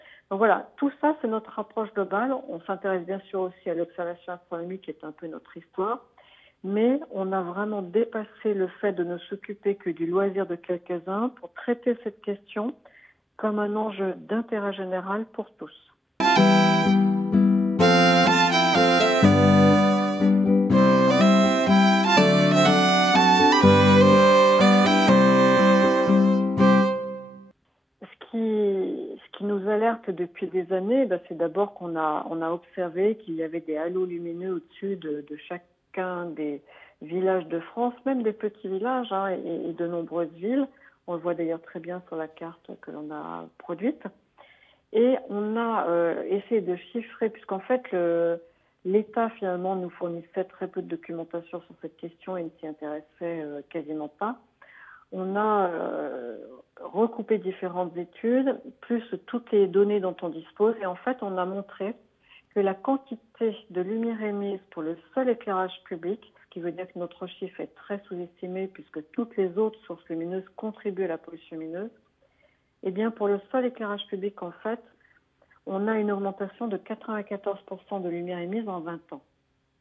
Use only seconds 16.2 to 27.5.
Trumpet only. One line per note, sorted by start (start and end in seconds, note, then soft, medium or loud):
16.24 16.38 F4 medium
16.37 16.85 E4 medium
17.81 18.29 C4 medium
18.27 18.52 F4 loud
18.53 18.77 E4 medium
18.76 19.01 C4 medium
19.01 19.25 C4 medium
19.23 20.20 B3 medium
20.72 21.11 G3 medium
21.09 21.21 B3 medium
21.20 21.69 C4 medium
21.69 22.03 E4 medium
22.06 22.19 F4 medium
22.18 22.54 A3 medium
22.55 22.68 C4 medium
22.66 23.17 D4 medium
23.16 23.53 F#4 medium
23.51 23.62 G4 medium
23.63 24.00 G3 medium
24.00 24.61 G3 medium
24.60 24.87 B3 medium
24.86 25.10 E4 medium
25.09 26.34 G3 medium
26.58 26.82 G4 medium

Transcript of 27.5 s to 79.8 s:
Ce qui, ce qui nous alerte depuis des années, ben, c'est d'abord qu'on a, on a observé qu'il y avait des halos lumineux au-dessus de, chacun des villages de France, même des petits villages hein, et, de nombreuses villes. On le voit d'ailleurs très bien sur la carte que l'on a produite. Et on a euh, essayé de chiffrer, puisqu'en fait, l'État finalement nous fournissait très peu de documentation sur cette question et ne s'y intéressait euh, quasiment pas on a euh, recoupé différentes études, plus toutes les données dont on dispose, et en fait, on a montré que la quantité de lumière émise pour le seul éclairage public, ce qui veut dire que notre chiffre est très sous-estimé puisque toutes les autres sources lumineuses contribuent à la pollution lumineuse, eh bien, pour le seul éclairage public, en fait, on a une augmentation de 94% de lumière émise en 20 ans.